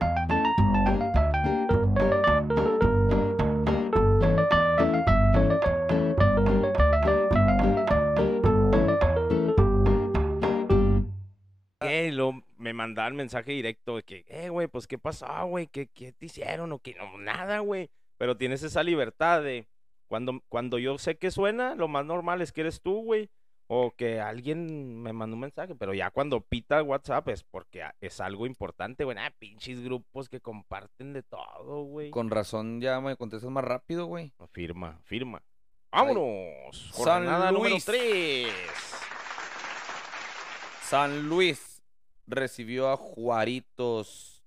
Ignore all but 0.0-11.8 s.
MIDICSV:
0, 0, Header, 1, 5, 480
1, 0, Start_track
1, 0, Tempo, 562324
1, 503, Time_signature, 2, 2, 24, 8
1, 10084, End_track
2, 0, Start_track
2, 0, Title_t, "Tine electric piano"
2, 0, Program_c, 0, 4
2, 14, Note_on_c, 0, 77, 88
2, 133, Note_off_c, 0, 77, 0
2, 141, Note_on_c, 0, 79, 90
2, 194, Note_off_c, 0, 79, 0
2, 263, Note_on_c, 0, 81, 98
2, 382, Note_on_c, 0, 82, 111
2, 391, Note_off_c, 0, 81, 0
2, 633, Note_off_c, 0, 82, 0
2, 636, Note_on_c, 0, 81, 90
2, 734, Note_on_c, 0, 79, 85
2, 751, Note_off_c, 0, 81, 0
2, 793, Note_off_c, 0, 79, 0
2, 860, Note_on_c, 0, 77, 79
2, 984, Note_off_c, 0, 77, 0
2, 999, Note_on_c, 0, 76, 87
2, 1108, Note_off_c, 0, 76, 0
2, 1143, Note_on_c, 0, 79, 98
2, 1444, Note_on_c, 0, 70, 99
2, 1459, Note_off_c, 0, 79, 0
2, 1558, Note_off_c, 0, 70, 0
2, 1677, Note_on_c, 0, 73, 98
2, 1808, Note_on_c, 0, 74, 95
2, 1821, Note_off_c, 0, 73, 0
2, 1901, Note_off_c, 0, 74, 0
2, 1911, Note_on_c, 0, 74, 109
2, 2027, Note_off_c, 0, 74, 0
2, 2136, Note_on_c, 0, 70, 99
2, 2268, Note_on_c, 0, 69, 87
2, 2276, Note_off_c, 0, 70, 0
2, 2397, Note_off_c, 0, 69, 0
2, 2397, Note_on_c, 0, 70, 110
2, 3099, Note_off_c, 0, 70, 0
2, 3352, Note_on_c, 0, 69, 106
2, 3592, Note_off_c, 0, 69, 0
2, 3606, Note_on_c, 0, 73, 87
2, 3736, Note_on_c, 0, 74, 101
2, 3746, Note_off_c, 0, 73, 0
2, 3848, Note_off_c, 0, 74, 0
2, 3858, Note_on_c, 0, 74, 124
2, 4079, Note_on_c, 0, 76, 102
2, 4111, Note_off_c, 0, 74, 0
2, 4214, Note_on_c, 0, 77, 104
2, 4222, Note_off_c, 0, 76, 0
2, 4330, Note_off_c, 0, 77, 0
2, 4332, Note_on_c, 0, 76, 127
2, 4580, Note_on_c, 0, 73, 90
2, 4587, Note_off_c, 0, 76, 0
2, 4698, Note_on_c, 0, 74, 87
2, 4712, Note_off_c, 0, 73, 0
2, 4816, Note_on_c, 0, 73, 99
2, 4824, Note_off_c, 0, 74, 0
2, 5297, Note_on_c, 0, 74, 116
2, 5316, Note_off_c, 0, 73, 0
2, 5430, Note_off_c, 0, 74, 0
2, 5440, Note_on_c, 0, 70, 92
2, 5659, Note_off_c, 0, 70, 0
2, 5664, Note_on_c, 0, 73, 85
2, 5775, Note_off_c, 0, 73, 0
2, 5801, Note_on_c, 0, 74, 114
2, 5913, Note_on_c, 0, 76, 101
2, 5921, Note_off_c, 0, 74, 0
2, 6031, Note_off_c, 0, 76, 0
2, 6040, Note_on_c, 0, 74, 106
2, 6256, Note_off_c, 0, 74, 0
2, 6279, Note_on_c, 0, 76, 112
2, 6388, Note_on_c, 0, 77, 105
2, 6400, Note_off_c, 0, 76, 0
2, 6634, Note_on_c, 0, 76, 83
2, 6635, Note_off_c, 0, 77, 0
2, 6739, Note_off_c, 0, 76, 0
2, 6751, Note_on_c, 0, 74, 103
2, 6987, Note_on_c, 0, 70, 82
2, 6994, Note_off_c, 0, 74, 0
2, 7216, Note_on_c, 0, 69, 105
2, 7232, Note_off_c, 0, 70, 0
2, 7452, Note_on_c, 0, 73, 89
2, 7467, Note_off_c, 0, 69, 0
2, 7572, Note_off_c, 0, 73, 0
2, 7584, Note_on_c, 0, 74, 96
2, 7703, Note_on_c, 0, 73, 92
2, 7704, Note_off_c, 0, 74, 0
2, 7818, Note_off_c, 0, 73, 0
2, 7822, Note_on_c, 0, 70, 86
2, 8071, Note_off_c, 0, 70, 0
2, 8096, Note_on_c, 0, 69, 74
2, 8183, Note_on_c, 0, 67, 98
2, 8199, Note_off_c, 0, 69, 0
2, 8867, Note_off_c, 0, 67, 0
2, 9130, Note_on_c, 0, 67, 87
2, 9357, Note_off_c, 0, 67, 0
2, 10084, End_track
3, 0, Start_track
3, 0, Title_t, "Nylon-string guitar"
3, 0, Program_c, 1, 24
3, 246, Note_on_c, 1, 57, 75
3, 257, Note_on_c, 1, 61, 71
3, 262, Note_on_c, 1, 64, 69
3, 268, Note_on_c, 1, 69, 70
3, 413, Note_off_c, 1, 57, 0
3, 418, Note_off_c, 1, 61, 0
3, 421, Note_off_c, 1, 64, 0
3, 424, Note_off_c, 1, 69, 0
3, 732, Note_on_c, 1, 58, 65
3, 741, Note_on_c, 1, 62, 56
3, 749, Note_on_c, 1, 67, 60
3, 756, Note_on_c, 1, 70, 82
3, 897, Note_off_c, 1, 58, 0
3, 902, Note_off_c, 1, 62, 0
3, 906, Note_off_c, 1, 67, 0
3, 909, Note_off_c, 1, 70, 0
3, 1229, Note_on_c, 1, 58, 77
3, 1240, Note_on_c, 1, 62, 68
3, 1246, Note_on_c, 1, 67, 61
3, 1247, Note_on_c, 1, 70, 76
3, 1386, Note_off_c, 1, 58, 0
3, 1392, Note_off_c, 1, 62, 0
3, 1394, Note_off_c, 1, 70, 0
3, 1395, Note_off_c, 1, 67, 0
3, 1706, Note_on_c, 1, 58, 55
3, 1710, Note_on_c, 1, 55, 67
3, 1715, Note_on_c, 1, 62, 67
3, 1717, Note_on_c, 1, 67, 62
3, 1722, Note_on_c, 1, 70, 74
3, 1866, Note_off_c, 1, 58, 0
3, 1868, Note_off_c, 1, 55, 0
3, 1869, Note_off_c, 1, 62, 0
3, 1871, Note_off_c, 1, 67, 0
3, 1873, Note_off_c, 1, 70, 0
3, 2185, Note_on_c, 1, 55, 76
3, 2189, Note_on_c, 1, 58, 65
3, 2194, Note_on_c, 1, 62, 64
3, 2197, Note_on_c, 1, 67, 69
3, 2200, Note_on_c, 1, 70, 82
3, 2347, Note_off_c, 1, 55, 0
3, 2347, Note_off_c, 1, 58, 0
3, 2348, Note_off_c, 1, 62, 0
3, 2348, Note_off_c, 1, 67, 0
3, 2353, Note_off_c, 1, 70, 0
3, 2639, Note_on_c, 1, 55, 62
3, 2651, Note_on_c, 1, 58, 54
3, 2655, Note_on_c, 1, 62, 66
3, 2660, Note_on_c, 1, 67, 66
3, 2668, Note_on_c, 1, 70, 75
3, 2813, Note_off_c, 1, 55, 0
3, 2819, Note_off_c, 1, 58, 0
3, 2820, Note_off_c, 1, 62, 0
3, 2824, Note_off_c, 1, 67, 0
3, 2825, Note_off_c, 1, 70, 0
3, 3127, Note_on_c, 1, 62, 83
3, 3128, Note_on_c, 1, 55, 98
3, 3131, Note_on_c, 1, 58, 83
3, 3135, Note_on_c, 1, 67, 81
3, 3143, Note_on_c, 1, 70, 94
3, 3296, Note_off_c, 1, 62, 0
3, 3297, Note_off_c, 1, 55, 0
3, 3299, Note_off_c, 1, 58, 0
3, 3300, Note_off_c, 1, 67, 0
3, 3304, Note_off_c, 1, 70, 0
3, 3589, Note_on_c, 1, 52, 73
3, 3592, Note_on_c, 1, 57, 61
3, 3595, Note_on_c, 1, 61, 64
3, 3599, Note_on_c, 1, 64, 65
3, 3603, Note_on_c, 1, 69, 72
3, 3768, Note_off_c, 1, 52, 0
3, 3768, Note_off_c, 1, 57, 0
3, 3771, Note_off_c, 1, 61, 0
3, 3771, Note_off_c, 1, 64, 0
3, 3775, Note_off_c, 1, 69, 0
3, 4079, Note_on_c, 1, 52, 68
3, 4083, Note_on_c, 1, 57, 66
3, 4087, Note_on_c, 1, 61, 73
3, 4089, Note_on_c, 1, 64, 77
3, 4096, Note_on_c, 1, 69, 89
3, 4252, Note_off_c, 1, 52, 0
3, 4254, Note_off_c, 1, 57, 0
3, 4256, Note_off_c, 1, 61, 0
3, 4256, Note_off_c, 1, 64, 0
3, 4261, Note_off_c, 1, 69, 0
3, 4548, Note_on_c, 1, 52, 68
3, 4555, Note_on_c, 1, 57, 61
3, 4562, Note_on_c, 1, 61, 66
3, 4570, Note_on_c, 1, 69, 75
3, 4571, Note_on_c, 1, 64, 66
3, 4726, Note_off_c, 1, 52, 0
3, 4731, Note_off_c, 1, 57, 0
3, 4732, Note_off_c, 1, 61, 0
3, 4737, Note_off_c, 1, 64, 0
3, 4738, Note_off_c, 1, 69, 0
3, 5034, Note_on_c, 1, 52, 73
3, 5041, Note_on_c, 1, 57, 71
3, 5042, Note_on_c, 1, 61, 60
3, 5047, Note_on_c, 1, 69, 83
3, 5050, Note_on_c, 1, 64, 73
3, 5209, Note_off_c, 1, 52, 0
3, 5211, Note_off_c, 1, 57, 0
3, 5213, Note_off_c, 1, 61, 0
3, 5216, Note_off_c, 1, 64, 0
3, 5216, Note_off_c, 1, 69, 0
3, 5530, Note_on_c, 1, 55, 77
3, 5533, Note_on_c, 1, 58, 61
3, 5538, Note_on_c, 1, 62, 62
3, 5538, Note_on_c, 1, 67, 61
3, 5542, Note_on_c, 1, 70, 63
3, 5696, Note_off_c, 1, 55, 0
3, 5698, Note_off_c, 1, 58, 0
3, 5699, Note_off_c, 1, 67, 0
3, 5701, Note_off_c, 1, 62, 0
3, 5701, Note_off_c, 1, 70, 0
3, 6007, Note_on_c, 1, 55, 77
3, 6011, Note_on_c, 1, 58, 65
3, 6018, Note_on_c, 1, 62, 76
3, 6018, Note_on_c, 1, 67, 65
3, 6022, Note_on_c, 1, 70, 83
3, 6175, Note_off_c, 1, 55, 0
3, 6176, Note_off_c, 1, 58, 0
3, 6180, Note_off_c, 1, 62, 0
3, 6180, Note_off_c, 1, 67, 0
3, 6182, Note_off_c, 1, 70, 0
3, 6500, Note_on_c, 1, 55, 77
3, 6505, Note_on_c, 1, 58, 67
3, 6508, Note_on_c, 1, 62, 56
3, 6515, Note_on_c, 1, 67, 67
3, 6519, Note_on_c, 1, 70, 71
3, 6660, Note_off_c, 1, 55, 0
3, 6664, Note_off_c, 1, 58, 0
3, 6664, Note_off_c, 1, 62, 0
3, 6668, Note_off_c, 1, 67, 0
3, 6670, Note_off_c, 1, 70, 0
3, 6979, Note_on_c, 1, 55, 87
3, 6985, Note_on_c, 1, 62, 81
3, 6989, Note_on_c, 1, 58, 71
3, 6992, Note_on_c, 1, 67, 72
3, 6994, Note_on_c, 1, 70, 79
3, 7140, Note_off_c, 1, 55, 0
3, 7141, Note_off_c, 1, 62, 0
3, 7145, Note_off_c, 1, 58, 0
3, 7145, Note_off_c, 1, 67, 0
3, 7147, Note_off_c, 1, 70, 0
3, 7453, Note_on_c, 1, 52, 67
3, 7459, Note_on_c, 1, 57, 55
3, 7461, Note_on_c, 1, 64, 74
3, 7468, Note_on_c, 1, 61, 65
3, 7472, Note_on_c, 1, 69, 69
3, 7616, Note_off_c, 1, 52, 0
3, 7619, Note_off_c, 1, 57, 0
3, 7619, Note_off_c, 1, 64, 0
3, 7624, Note_off_c, 1, 61, 0
3, 7625, Note_off_c, 1, 69, 0
3, 7937, Note_on_c, 1, 52, 73
3, 7940, Note_on_c, 1, 57, 70
3, 7945, Note_on_c, 1, 61, 69
3, 7945, Note_on_c, 1, 64, 69
3, 7946, Note_on_c, 1, 69, 91
3, 8098, Note_off_c, 1, 52, 0
3, 8100, Note_off_c, 1, 57, 0
3, 8101, Note_off_c, 1, 61, 0
3, 8101, Note_off_c, 1, 69, 0
3, 8102, Note_off_c, 1, 64, 0
3, 8411, Note_on_c, 1, 55, 66
3, 8417, Note_on_c, 1, 58, 59
3, 8419, Note_on_c, 1, 62, 62
3, 8422, Note_on_c, 1, 67, 59
3, 8423, Note_on_c, 1, 70, 65
3, 8574, Note_off_c, 1, 55, 0
3, 8576, Note_off_c, 1, 58, 0
3, 8579, Note_off_c, 1, 62, 0
3, 8579, Note_off_c, 1, 67, 0
3, 8579, Note_off_c, 1, 70, 0
3, 8890, Note_on_c, 1, 55, 79
3, 8894, Note_on_c, 1, 58, 85
3, 8901, Note_on_c, 1, 62, 70
3, 8906, Note_on_c, 1, 67, 80
3, 8907, Note_on_c, 1, 70, 97
3, 9053, Note_off_c, 1, 55, 0
3, 9055, Note_off_c, 1, 58, 0
3, 9060, Note_off_c, 1, 62, 0
3, 9060, Note_off_c, 1, 67, 0
3, 9062, Note_off_c, 1, 70, 0
3, 9134, Note_on_c, 1, 55, 84
3, 9140, Note_on_c, 1, 58, 67
3, 9141, Note_on_c, 1, 67, 89
3, 9145, Note_on_c, 1, 62, 70
3, 9361, Note_off_c, 1, 55, 0
3, 9362, Note_off_c, 1, 58, 0
3, 9363, Note_off_c, 1, 62, 0
3, 9363, Note_off_c, 1, 67, 0
3, 10084, End_track
4, 0, Start_track
4, 0, Title_t, "Upright bass"
4, 0, Program_c, 2, 32
4, 13, Note_on_c, 2, 40, 93
4, 304, Note_off_c, 2, 40, 0
4, 493, Note_on_c, 2, 31, 121
4, 785, Note_off_c, 2, 31, 0
4, 972, Note_on_c, 2, 38, 100
4, 1265, Note_off_c, 2, 38, 0
4, 1456, Note_on_c, 2, 31, 101
4, 1748, Note_off_c, 2, 31, 0
4, 1938, Note_on_c, 2, 38, 102
4, 2229, Note_off_c, 2, 38, 0
4, 2406, Note_on_c, 2, 31, 109
4, 2701, Note_off_c, 2, 31, 0
4, 2892, Note_on_c, 2, 38, 105
4, 3185, Note_off_c, 2, 38, 0
4, 3382, Note_on_c, 2, 31, 106
4, 3672, Note_off_c, 2, 31, 0
4, 3863, Note_on_c, 2, 40, 99
4, 4153, Note_off_c, 2, 40, 0
4, 4343, Note_on_c, 2, 31, 113
4, 4632, Note_off_c, 2, 31, 0
4, 4828, Note_on_c, 2, 40, 103
4, 5116, Note_off_c, 2, 40, 0
4, 5299, Note_on_c, 2, 31, 107
4, 5589, Note_off_c, 2, 31, 0
4, 5787, Note_on_c, 2, 38, 96
4, 6075, Note_off_c, 2, 38, 0
4, 6252, Note_on_c, 2, 31, 114
4, 6544, Note_off_c, 2, 31, 0
4, 6747, Note_on_c, 2, 38, 110
4, 7034, Note_off_c, 2, 38, 0
4, 7218, Note_on_c, 2, 31, 110
4, 7507, Note_off_c, 2, 31, 0
4, 7700, Note_on_c, 2, 40, 98
4, 7988, Note_off_c, 2, 40, 0
4, 8174, Note_on_c, 2, 31, 116
4, 8464, Note_off_c, 2, 31, 0
4, 8658, Note_on_c, 2, 38, 97
4, 8946, Note_off_c, 2, 38, 0
4, 9137, Note_on_c, 2, 31, 105
4, 9361, Note_off_c, 2, 31, 0
4, 10084, End_track
5, 0, Start_track
5, 0, Title_t, "Darbuka"
5, 8, Note_on_c, 9, 63, 72
5, 93, Note_off_c, 9, 63, 0
5, 253, Note_on_c, 9, 63, 66
5, 338, Note_off_c, 9, 63, 0
5, 499, Note_on_c, 9, 64, 88
5, 585, Note_off_c, 9, 64, 0
5, 631, Note_on_c, 9, 63, 28
5, 717, Note_off_c, 9, 63, 0
5, 740, Note_on_c, 9, 63, 70
5, 826, Note_off_c, 9, 63, 0
5, 877, Note_on_c, 9, 63, 28
5, 962, Note_off_c, 9, 63, 0
5, 988, Note_on_c, 9, 63, 80
5, 1073, Note_off_c, 9, 63, 0
5, 1124, Note_on_c, 9, 63, 29
5, 1209, Note_off_c, 9, 63, 0
5, 1371, Note_on_c, 9, 63, 24
5, 1457, Note_off_c, 9, 63, 0
5, 1484, Note_on_c, 9, 64, 92
5, 1569, Note_off_c, 9, 64, 0
5, 1705, Note_on_c, 9, 63, 79
5, 1790, Note_off_c, 9, 63, 0
5, 1834, Note_on_c, 9, 63, 33
5, 1920, Note_off_c, 9, 63, 0
5, 1942, Note_on_c, 9, 63, 82
5, 2028, Note_off_c, 9, 63, 0
5, 2079, Note_on_c, 9, 63, 28
5, 2164, Note_off_c, 9, 63, 0
5, 2195, Note_on_c, 9, 63, 73
5, 2281, Note_off_c, 9, 63, 0
5, 2326, Note_on_c, 9, 63, 25
5, 2412, Note_off_c, 9, 63, 0
5, 2426, Note_on_c, 9, 64, 92
5, 2511, Note_off_c, 9, 64, 0
5, 2658, Note_on_c, 9, 63, 82
5, 2743, Note_off_c, 9, 63, 0
5, 2792, Note_on_c, 9, 63, 30
5, 2877, Note_off_c, 9, 63, 0
5, 2898, Note_on_c, 9, 63, 89
5, 2983, Note_off_c, 9, 63, 0
5, 3020, Note_on_c, 9, 63, 29
5, 3105, Note_off_c, 9, 63, 0
5, 3131, Note_on_c, 9, 63, 82
5, 3216, Note_off_c, 9, 63, 0
5, 3266, Note_on_c, 9, 63, 30
5, 3351, Note_off_c, 9, 63, 0
5, 3376, Note_on_c, 9, 64, 93
5, 3461, Note_off_c, 9, 64, 0
5, 3614, Note_on_c, 9, 63, 74
5, 3700, Note_off_c, 9, 63, 0
5, 3745, Note_on_c, 9, 63, 28
5, 3831, Note_off_c, 9, 63, 0
5, 3848, Note_on_c, 9, 63, 89
5, 3933, Note_off_c, 9, 63, 0
5, 3972, Note_on_c, 9, 63, 24
5, 4058, Note_off_c, 9, 63, 0
5, 4096, Note_on_c, 9, 63, 75
5, 4182, Note_off_c, 9, 63, 0
5, 4211, Note_on_c, 9, 63, 29
5, 4297, Note_off_c, 9, 63, 0
5, 4326, Note_on_c, 9, 64, 95
5, 4411, Note_off_c, 9, 64, 0
5, 4448, Note_on_c, 9, 63, 23
5, 4533, Note_off_c, 9, 63, 0
5, 4560, Note_on_c, 9, 63, 77
5, 4645, Note_off_c, 9, 63, 0
5, 4692, Note_on_c, 9, 63, 31
5, 4777, Note_off_c, 9, 63, 0
5, 4798, Note_on_c, 9, 63, 81
5, 4884, Note_off_c, 9, 63, 0
5, 4915, Note_on_c, 9, 63, 27
5, 5000, Note_off_c, 9, 63, 0
5, 5030, Note_on_c, 9, 63, 79
5, 5116, Note_off_c, 9, 63, 0
5, 5160, Note_on_c, 9, 63, 28
5, 5246, Note_off_c, 9, 63, 0
5, 5271, Note_on_c, 9, 64, 93
5, 5357, Note_off_c, 9, 64, 0
5, 5518, Note_on_c, 9, 63, 73
5, 5603, Note_off_c, 9, 63, 0
5, 5652, Note_on_c, 9, 63, 32
5, 5737, Note_off_c, 9, 63, 0
5, 5759, Note_on_c, 9, 63, 76
5, 5845, Note_off_c, 9, 63, 0
5, 5892, Note_on_c, 9, 63, 24
5, 5977, Note_off_c, 9, 63, 0
5, 5998, Note_on_c, 9, 63, 68
5, 6083, Note_off_c, 9, 63, 0
5, 6130, Note_on_c, 9, 63, 32
5, 6215, Note_off_c, 9, 63, 0
5, 6238, Note_on_c, 9, 64, 98
5, 6323, Note_off_c, 9, 64, 0
5, 6479, Note_on_c, 9, 63, 80
5, 6565, Note_off_c, 9, 63, 0
5, 6608, Note_on_c, 9, 63, 35
5, 6693, Note_off_c, 9, 63, 0
5, 6722, Note_on_c, 9, 63, 86
5, 6807, Note_off_c, 9, 63, 0
5, 6844, Note_on_c, 9, 63, 28
5, 6930, Note_off_c, 9, 63, 0
5, 6970, Note_on_c, 9, 63, 76
5, 7055, Note_off_c, 9, 63, 0
5, 7089, Note_on_c, 9, 63, 30
5, 7174, Note_off_c, 9, 63, 0
5, 7201, Note_on_c, 9, 64, 114
5, 7287, Note_off_c, 9, 64, 0
5, 7449, Note_on_c, 9, 63, 84
5, 7535, Note_off_c, 9, 63, 0
5, 7693, Note_on_c, 9, 63, 97
5, 7779, Note_off_c, 9, 63, 0
5, 7809, Note_on_c, 9, 63, 30
5, 7894, Note_off_c, 9, 63, 0
5, 8046, Note_on_c, 9, 63, 28
5, 8131, Note_off_c, 9, 63, 0
5, 8174, Note_on_c, 9, 64, 98
5, 8259, Note_off_c, 9, 64, 0
5, 8300, Note_on_c, 9, 63, 27
5, 8385, Note_off_c, 9, 63, 0
5, 8417, Note_on_c, 9, 63, 72
5, 8502, Note_off_c, 9, 63, 0
5, 8553, Note_on_c, 9, 63, 32
5, 8638, Note_off_c, 9, 63, 0
5, 8665, Note_on_c, 9, 63, 80
5, 8750, Note_off_c, 9, 63, 0
5, 8792, Note_on_c, 9, 63, 30
5, 8877, Note_off_c, 9, 63, 0
5, 8905, Note_on_c, 9, 63, 83
5, 8990, Note_off_c, 9, 63, 0
5, 9029, Note_on_c, 9, 63, 29
5, 9114, Note_off_c, 9, 63, 0
5, 9146, Note_on_c, 9, 64, 92
5, 9232, Note_off_c, 9, 64, 0
5, 10084, End_track
0, 0, End_of_file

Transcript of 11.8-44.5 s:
qué? Y luego me mandaban mensaje directo de que, eh, güey, pues, ¿qué pasó, güey? ¿Qué, ¿Qué te hicieron o qué? No, nada, güey. Pero tienes esa libertad de, cuando, cuando yo sé que suena, lo más normal es que eres tú, güey. O que alguien me mandó un mensaje, pero ya cuando pita WhatsApp es porque a- es algo importante, güey. Ah, pinches grupos que comparten de todo, güey. Con razón ya me contestas más rápido, güey. Firma, firma. ¡Vámonos! San Jornada número Luis. 3. San Luis recibió a Juaritos.